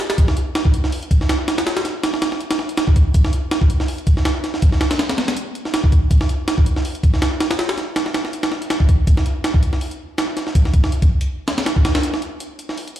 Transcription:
0.10 snare, closed hi-hat
0.18 kick, closed hi-hat
0.28 snare
0.37 closed hi-hat
0.55 snare, closed hi-hat
0.65 kick
0.74 closed hi-hat
0.84 snare
0.92 open hi-hat
1.03 closed hi-hat
1.11 kick, closed hi-hat
1.21 snare
1.29 snare, closed hi-hat
1.48 snare, closed hi-hat
1.58 snare, closed hi-hat
1.67 snare, closed hi-hat
1.77 snare, closed hi-hat
1.85 snare, closed hi-hat
2.03 snare, closed hi-hat
2.14 snare
2.22 snare, closed hi-hat
2.32 snare
2.40 closed hi-hat
2.51 snare, closed hi-hat
2.59 snare
2.69 closed hi-hat
2.77 snare, closed hi-hat
2.88 kick
2.96 kick, closed hi-hat
3.14 kick, closed hi-hat
3.25 snare
3.33 closed hi-hat
3.51 snare, closed hi-hat
3.61 kick
3.70 closed hi-hat
3.80 snare
3.88 open hi-hat
3.98 closed hi-hat
4.07 kick, closed hi-hat
4.17 snare
4.25 snare, closed hi-hat
4.44 snare, closed hi-hat
4.54 snare
4.62 kick, closed hi-hat
4.72 snare
4.81 snare, closed hi-hat
4.91 snare, closed hi-hat
4.99 snare, closed hi-hat
5.09 snare, closed hi-hat
5.18 snare, closed hi-hat
5.28 snare, closed hi-hat
5.37 closed hi-hat
5.55 closed hi-hat
5.65 snare
5.74 snare, closed hi-hat
5.84 kick
5.92 kick, closed hi-hat
6.11 kick, closed hi-hat
6.21 snare
6.29 closed hi-hat
6.48 snare, closed hi-hat
6.58 kick
6.66 closed hi-hat
6.76 snare
6.85 open hi-hat
6.95 closed hi-hat
7.03 kick, closed hi-hat
7.14 snare
7.22 snare, closed hi-hat
7.40 snare, closed hi-hat
7.51 snare, closed hi-hat
7.59 snare, closed hi-hat
7.69 snare, closed hi-hat
7.78 snare, closed hi-hat
7.96 snare, closed hi-hat
8.06 snare
8.14 snare, closed hi-hat
8.25 snare
8.33 closed hi-hat
8.43 snare, closed hi-hat
8.52 snare
8.62 closed hi-hat
8.70 snare, closed hi-hat
8.80 kick
8.89 kick, closed hi-hat
9.07 kick, closed hi-hat
9.17 snare
9.26 closed hi-hat
9.44 snare, closed hi-hat
9.54 kick
9.63 closed hi-hat
9.73 snare
9.81 open hi-hat
9.91 closed hi-hat
10.18 snare, closed hi-hat
10.37 snare, closed hi-hat
10.47 snare
10.55 kick, closed hi-hat
10.65 snare
10.74 kick, closed hi-hat
10.84 snare
10.92 closed hi-hat
11.02 kick, closed hi-hat
11.21 closed hi-hat
11.48 snare, closed hi-hat
11.58 snare, closed hi-hat
11.66 snare, closed hi-hat
11.76 kick
11.85 snare, closed hi-hat
11.95 snare, closed hi-hat
12.03 closed hi-hat
12.14 snare
12.22 closed hi-hat
12.40 closed hi-hat
12.59 closed hi-hat
12.69 snare
12.78 open hi-hat
12.88 closed hi-hat
12.96 closed hi-hat

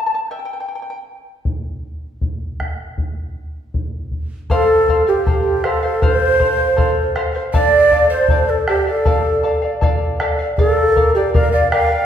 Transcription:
0.06 A5
0.15 A5
0.31 E5 G5
0.39 G5
0.45 G5
0.53 G5
0.60 G5
0.68 G5
0.75 G5
0.82 G5
0.90 G5
1.45 bombo low
2.21 bombo low
2.60 bombo rim, bombo low
2.98 bombo low
3.74 bombo low
4.11 bombo low
4.50 A4 A#4 C5 F5, bombo low
4.55 A4
4.88 A4 C5 F5, bombo low
5.07 G4 C5 F5
5.26 A4 C5 F5, bombo low
5.64 A4 C5 F5, bombo rim
5.83 C5 F5
6.02 A4 B4 C5 F5, bombo low
6.16 C5
6.39 A4 C5 F5, bombo low
6.58 C5 F5
6.77 A4 C5 F5, bombo low
7.15 A4 C5 F5, bombo rim
7.35 C5 F5
7.53 A4 D5 F5, bombo low
7.91 A4 D5 F5, bombo low
8.10 C5 D5 F5
8.28 A4 D5 F5, bombo low
8.49 A4
8.68 G4 A4 D5 F5, bombo rim
8.87 A4 D5 F5
9.05 A4 D5 F5, bombo low
9.43 A4 D5 F5
9.62 D5 F5
9.81 A4 D5 F5, bombo low
10.20 A4 D5 F5, bombo rim
10.39 D5 F5
10.57 A4 A#4 D5 F5, bombo low
10.96 A#4 D5 F5, bombo low
11.15 G4 A4 D5 F5
11.34 A#4 D5 F5, bombo low
11.52 D5 F5
11.71 A#4 D5 F5 G5, bombo rim
11.91 D5 F5

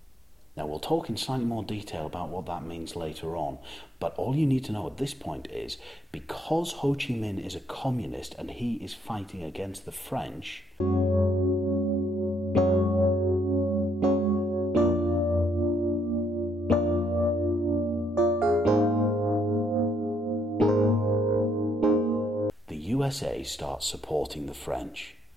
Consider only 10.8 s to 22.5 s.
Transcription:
Already playing: F#2 G#3 C#4 F#4 C#5
12.55 F#2 G#3 C#4 F#4 C#5
14.02 G#3 C#4 F#4 C#5
14.75 F2 A#3 D4 F4 D5
16.70 F2 A#3 D4 F4 D5
18.17 F4 D5
18.42 G#4 F5
18.65 G#2 A#3 D#4 G#4 C5
20.60 G#2 A#3 D#4 G#4 A#4
20.68 C5
21.83 A#3 D#4 G#4 C5

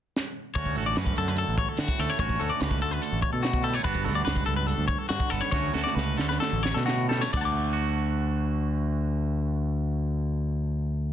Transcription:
0.16 snare
0.55 D2 A3 C#4 F#4 C#5, kick, closed hi-hat
0.66 kick
0.76 A1 F#4 A4, closed hi-hat
0.86 D5
0.96 F#2 B4, snare, closed hi-hat
1.06 kick
1.16 F#2 D3 A4, closed hi-hat
1.28 B4, snare
1.37 A4, closed hi-hat
1.48 A1
1.57 C#5, kick, closed hi-hat
1.69 A4
1.77 A2 D3 F#4, snare, closed hi-hat
1.88 kick
1.98 D2 A3 A4, snare, open hi-hat
2.09 C#5, snare
2.18 A1 D2 A3 C#4 F#4 C#5, kick, closed hi-hat
2.29 kick
2.39 D2 F#4 A4, closed hi-hat
2.50 D5
2.60 C#2 B4, snare, closed hi-hat
2.71 kick
2.81 D2 D3 A4, closed hi-hat
2.91 B4
3.02 A4, closed hi-hat
3.12 A1
3.22 C#5, kick, closed hi-hat
3.33 B2 A4
3.43 A2 F#4, snare, closed hi-hat
3.53 kick
3.64 G3 A4, open hi-hat
3.73 A3 C#5
3.83 G1 G2 B3 D4 F#4 B4, kick, closed hi-hat
3.95 kick
4.05 D2 F#4 A4, closed hi-hat
4.15 D5
4.25 C#2 B4, snare, closed hi-hat
4.36 kick
4.46 C#2 A4, closed hi-hat
4.56 B4
4.67 A4, closed hi-hat
4.78 D2
4.88 C#5, kick, closed hi-hat
4.98 A4
5.09 G2 D3 F#4, snare, closed hi-hat
5.20 kick
5.30 G1 B3 A4, open hi-hat
5.41 C#5, snare
5.51 D2 A3 C#4 F#4 C#5, kick, snare
5.74 D2 F#4 A4, snare
5.84 D5, snare
5.95 C#2 B4, snare
6.17 D2 D3 A4, snare
6.29 B4, snare
6.40 A4, snare
6.53 A1
6.63 C#5, snare
6.74 B2 A4, snare
6.86 A2 F#4, snare
7.09 G3 A4, snare
7.21 A3 C#5, snare
7.33 D2 D5, kick, crash
7.37 F#5
7.41 D3 A5
7.45 D6
7.52 A3
7.73 F#4

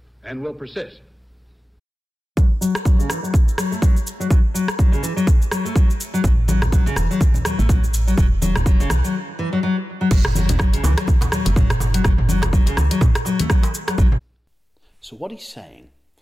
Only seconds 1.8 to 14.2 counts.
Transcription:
2.37 F#3, kick, shaker
2.61 F#3, shaker
2.75 cross-stick, shaker
2.85 F#3, kick, shaker
2.99 C#3, shaker
3.09 E3, cross-stick, shaker
3.23 F#3, shaker
3.34 kick, shaker
3.48 shaker
3.58 F#3, cross-stick, shaker
3.72 A3, shaker
3.82 F#3, kick, shaker
3.97 shaker
4.07 shaker
4.20 F#3, shaker
4.30 F#3, kick, shaker
4.54 F#3, shaker
4.68 cross-stick, shaker
4.78 F#3, kick, shaker
4.92 C#3, shaker
5.03 E3, shaker
5.16 F#3, shaker
5.27 kick, shaker
5.42 shaker
5.51 F#3, cross-stick, shaker
5.65 A3, shaker
5.75 F#3, kick, shaker
5.90 shaker
6.00 shaker
6.14 F#3, shaker
6.24 A1 F#3, kick, low conga, shaker
6.48 F#3, high conga, shaker
6.62 cross-stick, high conga, low conga, shaker
6.72 F#3, kick, shaker
6.86 C#3, shaker
6.96 E1 E3, cross-stick, high conga, shaker
7.11 F#3, shaker
7.21 kick, high conga, shaker
7.34 low conga, shaker
7.45 F#3, cross-stick, high conga, shaker
7.59 A1 A3, shaker
7.69 F#3, kick, low conga, shaker
7.84 shaker
7.94 shaker
8.07 F#3, shaker
8.17 E1 F#3, kick, low conga, shaker
8.42 F#3, high conga, shaker
8.55 cross-stick, high conga, low conga, shaker
8.66 F#3, kick, shaker
8.80 C#3, shaker
8.90 B1 E3, cross-stick, high conga, shaker
9.04 F#3, shaker
9.39 E3
9.53 F#3
9.63 F#3
10.01 F#3
10.11 F#1 F#3, kick, crash, low conga, shaker
10.25 cross-stick, mid tom, darbuka tek
10.35 F#3, high conga, shaker
10.49 closed hi-hat, high conga, low conga, shaker
10.59 F#3, kick, cross-stick, darbuka tek, shaker
10.73 C#3, closed hi-hat, shaker
10.84 C#2 E3, darbuka ka, darbuka tek, high conga, shaker
10.98 F#3, cross-stick, closed hi-hat, shaker
11.07 kick, high conga, shaker
11.21 closed hi-hat, darbuka ka, darbuka tek, low conga, shaker
11.32 F#3, cross-stick, high conga, shaker
11.45 F#1 A3, closed hi-hat, darbuka tek, shaker
11.56 F#3, kick, mid tom, low conga, shaker
11.70 cross-stick, closed hi-hat, darbuka dum, shaker
11.80 mid tom, darbuka tek, shaker
11.94 F#3, closed hi-hat, shaker
12.04 F#1 F#3, kick, cross-stick, darbuka tek, low conga, shaker
12.18 mid tom
12.29 F#3, high conga, shaker
12.42 cross-stick, closed hi-hat, darbuka tek, high conga, low conga, shaker
12.53 F#3, kick, shaker
12.66 C#3, closed hi-hat, darbuka tek, shaker
12.77 C#2 E3, cross-stick, darbuka ka, high conga, shaker
12.91 F#3, closed hi-hat, shaker
13.01 kick, mid tom, darbuka tek, darbuka dum, shaker
13.15 cross-stick, closed hi-hat, shaker
13.25 F#3, darbuka tek, shaker
13.39 A3, closed hi-hat, high conga, shaker
13.50 F#3, kick, cross-stick, shaker
13.63 closed hi-hat, darbuka ka, darbuka tek, shaker
13.74 shaker
13.88 F#3, cross-stick, closed hi-hat, darbuka tek, shaker
13.98 A1 F#3, kick, low conga, shaker
14.12 mid tom

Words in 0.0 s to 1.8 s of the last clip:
and will persist.